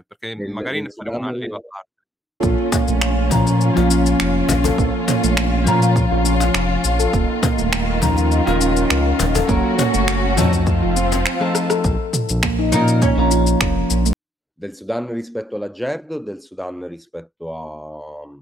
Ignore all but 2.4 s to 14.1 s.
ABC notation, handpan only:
X:1
M:4/4
L:1/16
Q:1/4=102
K:Bbm
V:1 name="Handpan"
B,2 B, =A, z2 F,3 F D z4 =A | B,2 B, =A, z2 F,3 F D z4 =A | B,2 B, =A, z2 F,3 F D z4 =A | B,2 B, =A, z2 F,2 z F C z4 =A |
z4 B, E3 B, B, F z B,3 =A, |]